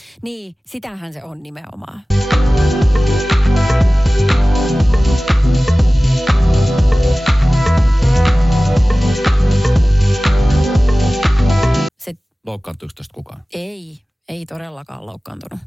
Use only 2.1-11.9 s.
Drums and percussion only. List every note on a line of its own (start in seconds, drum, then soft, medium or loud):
2.21 closed hi-hat medium
2.21 shaker medium
2.32 kick loud
2.32 clap loud
2.32 closed hi-hat medium
2.32 ride medium
2.32 shaker medium
2.45 shaker soft
2.57 open hi-hat loud
2.70 closed hi-hat medium
2.70 shaker medium
2.82 kick loud
2.82 closed hi-hat medium
2.82 ride medium
2.82 shaker medium
2.95 cross-stick medium
2.95 shaker soft
3.07 open hi-hat loud
3.20 closed hi-hat medium
3.20 shaker medium
3.31 kick loud
3.31 clap loud
3.31 closed hi-hat medium
3.31 ride medium
3.31 shaker medium
3.44 clap soft
3.44 shaker soft
3.56 open hi-hat loud
3.69 cross-stick medium
3.69 closed hi-hat medium
3.69 shaker medium
3.81 kick loud
3.81 closed hi-hat soft
3.81 ride medium
3.81 shaker medium
3.94 shaker soft
4.06 kick medium
4.06 open hi-hat loud
4.19 closed hi-hat medium
4.19 shaker medium
4.30 kick loud
4.30 clap loud
4.30 closed hi-hat medium
4.30 ride medium
4.30 shaker medium
4.44 shaker soft
4.55 open hi-hat loud
4.69 closed hi-hat medium
4.69 shaker medium
4.80 kick loud
4.80 closed hi-hat medium
4.80 ride medium
4.80 shaker medium
4.93 cross-stick medium
4.93 shaker soft
5.05 open hi-hat loud
5.18 closed hi-hat medium
5.18 shaker medium
5.29 kick loud
5.29 clap loud
5.29 closed hi-hat medium
5.29 ride medium
5.29 shaker medium
5.43 shaker soft
5.54 open hi-hat loud
5.68 cross-stick medium
5.68 closed hi-hat medium
5.68 shaker medium
5.79 kick loud
5.79 closed hi-hat soft
5.79 ride medium
5.79 shaker medium
5.94 shaker soft
6.04 open hi-hat loud
6.18 closed hi-hat medium
6.18 shaker medium
6.28 kick loud
6.28 clap loud
6.28 closed hi-hat medium
6.28 ride medium
6.28 shaker medium
6.42 shaker soft
6.54 open hi-hat loud
6.66 closed hi-hat medium
6.66 shaker medium
6.78 kick loud
6.78 closed hi-hat medium
6.78 ride medium
6.78 shaker medium
6.92 cross-stick medium
6.92 shaker soft
7.03 open hi-hat loud
7.16 closed hi-hat medium
7.16 shaker medium
7.27 kick loud
7.27 clap loud
7.27 closed hi-hat medium
7.27 ride medium
7.27 shaker medium
7.41 clap soft
7.41 shaker soft
7.53 open hi-hat loud
7.66 cross-stick medium
7.66 closed hi-hat medium
7.66 shaker medium
7.77 kick loud
7.77 closed hi-hat medium
7.77 ride medium
7.77 shaker medium
7.91 shaker soft
8.02 kick medium
8.02 open hi-hat loud
8.16 closed hi-hat medium
8.16 shaker medium
8.27 kick loud
8.27 clap loud
8.27 closed hi-hat medium
8.27 ride medium
8.27 shaker medium
8.41 shaker soft
8.52 open hi-hat loud
8.65 closed hi-hat medium
8.65 shaker medium
8.77 kick loud
8.77 closed hi-hat medium
8.77 ride medium
8.77 shaker medium
8.90 cross-stick medium
8.90 shaker soft
9.02 open hi-hat loud
9.15 closed hi-hat medium
9.15 shaker medium
9.26 kick loud
9.26 clap loud
9.26 closed hi-hat medium
9.26 ride medium
9.26 shaker medium
9.40 shaker soft
9.51 open hi-hat loud
9.65 cross-stick medium
9.65 closed hi-hat medium
9.65 shaker medium
9.76 kick loud
9.76 closed hi-hat medium
9.76 ride medium
9.76 shaker medium
9.90 shaker soft
10.01 open hi-hat loud
10.14 closed hi-hat medium
10.14 shaker medium
10.25 kick loud
10.25 clap loud
10.25 closed hi-hat medium
10.25 ride medium
10.25 shaker medium
10.39 shaker soft
10.50 open hi-hat loud
10.64 closed hi-hat medium
10.64 shaker medium
10.75 kick loud
10.75 closed hi-hat medium
10.75 ride medium
10.75 shaker medium
10.89 cross-stick medium
10.89 shaker soft
11.00 open hi-hat loud
11.13 closed hi-hat medium
11.13 shaker medium
11.24 kick loud
11.24 clap loud
11.24 closed hi-hat medium
11.24 ride medium
11.24 shaker medium
11.38 clap soft
11.38 shaker soft
11.49 open hi-hat loud
11.62 cross-stick medium
11.62 closed hi-hat medium
11.62 shaker medium
11.74 closed hi-hat medium
11.74 ride medium
11.74 shaker medium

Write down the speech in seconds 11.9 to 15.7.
Se Loukkaantuiko tästä kukaan? ei, ei todellakaan loukkaantunut.